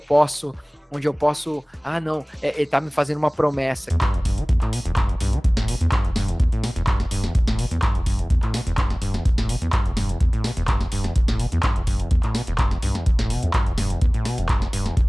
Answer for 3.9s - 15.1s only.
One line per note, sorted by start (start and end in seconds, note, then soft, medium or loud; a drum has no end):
3.90 3.96 E2 medium
3.90 3.98 E2 medium
3.90 closed hi-hat soft
4.01 4.16 G2 medium
4.01 kick loud
4.01 clap loud
4.01 closed hi-hat medium
4.14 4.44 E1 medium
4.14 4.20 E2 medium
4.14 closed hi-hat soft
4.25 4.39 G2 medium
4.25 kick medium
4.25 open hi-hat loud
4.38 4.44 E3 loud
4.38 closed hi-hat soft
4.49 4.53 E2 loud
4.49 4.58 E2 medium
4.49 kick loud
4.49 closed hi-hat medium
4.61 4.74 A2 medium
4.61 clap soft
4.61 closed hi-hat soft
4.73 4.80 B2 loud
4.73 open hi-hat loud
4.86 5.15 E1 loud
4.86 4.92 E2 medium
4.86 closed hi-hat medium
4.96 5.11 G2 medium
4.96 kick loud
4.96 clap loud
4.96 closed hi-hat medium
5.09 5.16 E2 medium
5.09 closed hi-hat soft
5.21 5.38 B1 medium
5.21 5.35 G2 medium
5.21 open hi-hat loud
5.33 5.39 E3 loud
5.33 closed hi-hat soft
5.44 5.75 E1 loud
5.44 5.49 E2 loud
5.44 kick loud
5.44 closed hi-hat medium
5.57 5.70 A2 medium
5.57 snare medium
5.57 closed hi-hat soft
5.68 5.75 B2 loud
5.68 open hi-hat loud
5.81 5.87 E2 medium
5.81 5.89 E2 medium
5.81 closed hi-hat soft
5.92 6.06 G2 medium
5.92 kick loud
5.92 clap loud
5.92 closed hi-hat medium
6.05 6.34 E1 medium
6.05 6.11 E2 medium
6.05 closed hi-hat soft
6.16 6.30 G2 medium
6.16 snare medium
6.16 open hi-hat loud
6.28 6.38 E2 medium
6.28 closed hi-hat medium
6.40 6.49 E2 medium
6.40 6.44 E2 loud
6.40 kick loud
6.40 closed hi-hat medium
6.52 6.65 A2 medium
6.52 closed hi-hat soft
6.64 6.70 B2 loud
6.64 snare medium
6.64 open hi-hat loud
6.76 7.06 E1 loud
6.76 6.82 E2 medium
6.76 closed hi-hat medium
6.87 7.02 G2 medium
6.87 kick loud
6.87 clap loud
6.87 closed hi-hat medium
7.00 7.06 E2 medium
7.00 snare soft
7.00 closed hi-hat soft
7.11 7.28 D1 medium
7.11 7.25 G2 medium
7.11 open hi-hat loud
7.24 7.33 E2 loud
7.24 snare soft
7.24 closed hi-hat soft
7.35 7.65 E1 loud
7.35 7.39 E2 loud
7.35 kick loud
7.35 closed hi-hat medium
7.48 7.60 A2 medium
7.48 snare medium
7.48 closed hi-hat soft
7.59 7.66 B2 loud
7.59 open hi-hat loud
7.71 7.77 E2 medium
7.71 7.79 E2 medium
7.71 closed hi-hat medium
7.82 7.97 G2 medium
7.82 kick loud
7.82 clap loud
7.82 closed hi-hat medium
7.95 8.25 E1 medium
7.95 8.01 E2 medium
7.95 closed hi-hat soft
8.06 8.20 G2 medium
8.06 kick medium
8.06 open hi-hat loud
8.19 8.28 E2 medium
8.19 closed hi-hat medium
8.30 8.34 E2 loud
8.30 8.39 E2 medium
8.30 kick loud
8.30 closed hi-hat medium
8.42 8.55 A2 medium
8.42 clap soft
8.42 closed hi-hat soft
8.54 8.61 B2 loud
8.54 snare medium
8.54 open hi-hat medium
8.66 8.96 E1 medium
8.66 8.73 E2 medium
8.66 closed hi-hat medium
8.77 8.92 G2 medium
8.77 kick loud
8.77 clap loud
8.77 closed hi-hat medium
8.90 8.96 E2 medium
8.90 snare soft
8.90 closed hi-hat soft
9.01 9.19 D1 medium
9.01 9.15 G2 medium
9.01 open hi-hat loud
9.14 9.23 E2 loud
9.14 snare soft
9.14 closed hi-hat medium
9.25 9.56 E1 loud
9.25 9.29 E2 loud
9.25 kick loud
9.25 closed hi-hat medium
9.38 9.51 A2 medium
9.38 snare medium
9.38 closed hi-hat soft
9.49 9.56 B2 loud
9.49 open hi-hat loud
9.62 9.70 E2 medium
9.62 9.68 E2 medium
9.62 closed hi-hat medium
9.73 9.87 G2 medium
9.73 kick loud
9.73 clap loud
9.73 closed hi-hat medium
9.85 10.15 E1 medium
9.85 9.92 E2 medium
9.85 closed hi-hat soft
9.97 10.11 G2 medium
9.97 snare medium
9.97 open hi-hat medium
10.09 10.19 E2 medium
10.09 closed hi-hat medium
10.21 10.30 E2 medium
10.21 kick loud
10.21 closed hi-hat medium
10.33 10.46 A2 medium
10.33 closed hi-hat soft
10.44 10.51 B2 loud
10.44 snare medium
10.44 open hi-hat medium
10.57 10.87 E1 medium
10.57 10.63 E2 medium
10.57 closed hi-hat medium
10.68 10.82 G2 medium
10.68 kick loud
10.68 clap loud
10.68 closed hi-hat medium
10.81 10.87 E2 medium
10.81 snare soft
10.81 closed hi-hat soft
10.92 11.09 D1 medium
10.92 11.06 G2 medium
10.92 open hi-hat loud
11.04 11.14 E2 loud
11.04 snare soft
11.04 closed hi-hat medium
11.16 11.46 E1 loud
11.16 11.20 E2 loud
11.16 kick loud
11.16 closed hi-hat medium
11.28 11.41 A2 medium
11.28 snare medium
11.28 closed hi-hat soft
11.39 11.47 B2 loud
11.39 open hi-hat medium
11.52 11.60 E2 medium
11.52 11.58 E2 medium
11.52 closed hi-hat medium
11.63 11.78 G2 medium
11.63 kick loud
11.63 clap loud
11.63 closed hi-hat medium
11.76 12.06 E1 medium
11.76 11.82 E2 medium
11.76 closed hi-hat soft
11.87 12.01 G2 medium
11.87 kick medium
11.87 open hi-hat medium
12.00 12.09 E2 loud
12.00 closed hi-hat medium
12.11 12.20 E2 medium
12.11 12.15 E2 loud
12.11 kick loud
12.11 closed hi-hat medium
12.23 12.37 A2 medium
12.23 clap soft
12.23 closed hi-hat soft
12.35 12.42 B2 loud
12.35 snare medium
12.35 open hi-hat loud
12.47 12.77 E1 loud
12.47 12.54 E2 medium
12.47 closed hi-hat medium
12.58 12.73 G2 medium
12.58 kick loud
12.58 clap loud
12.58 closed hi-hat medium
12.71 12.78 E2 medium
12.71 snare soft
12.71 closed hi-hat soft
12.82 12.91 B1 medium
12.82 12.97 G2 medium
12.82 open hi-hat loud
12.95 13.04 E2 loud
12.95 snare soft
12.95 closed hi-hat medium
13.06 13.37 E1 loud
13.06 13.11 E2 loud
13.06 kick loud
13.06 closed hi-hat medium
13.19 13.32 A2 medium
13.19 snare medium
13.19 closed hi-hat soft
13.30 13.44 B2 loud
13.30 open hi-hat loud
13.43 13.51 E2 medium
13.43 13.52 E2 loud
13.43 closed hi-hat medium
13.54 13.68 G2 medium
13.54 kick loud
13.54 clap loud
13.54 closed hi-hat medium
13.66 13.96 E1 medium
13.66 13.73 E2 medium
13.66 closed hi-hat soft
13.78 13.92 G2 medium
13.78 snare medium
13.78 open hi-hat loud
13.90 14.00 E2 loud
13.90 closed hi-hat medium
14.01 14.06 E2 loud
14.01 14.11 E2 medium
14.01 kick loud
14.01 closed hi-hat medium
14.14 14.27 A2 medium
14.14 closed hi-hat soft
14.25 14.39 B2 loud
14.25 snare medium
14.25 open hi-hat loud
14.38 14.68 E1 medium
14.38 14.47 E2 loud
14.38 closed hi-hat medium
14.49 14.63 G2 medium
14.49 kick loud
14.49 clap loud
14.49 closed hi-hat medium
14.62 14.68 E2 medium
14.62 snare soft
14.62 closed hi-hat soft
14.73 14.90 D1 medium
14.73 14.87 G2 medium
14.73 open hi-hat loud
14.86 14.95 E2 loud
14.86 snare soft
14.86 closed hi-hat medium
14.97 15.09 E1 loud
14.97 15.01 E2 loud
14.97 kick loud
14.97 closed hi-hat medium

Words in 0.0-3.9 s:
posso onde eu posso, ah não, é, ele tá me fazendo uma promessa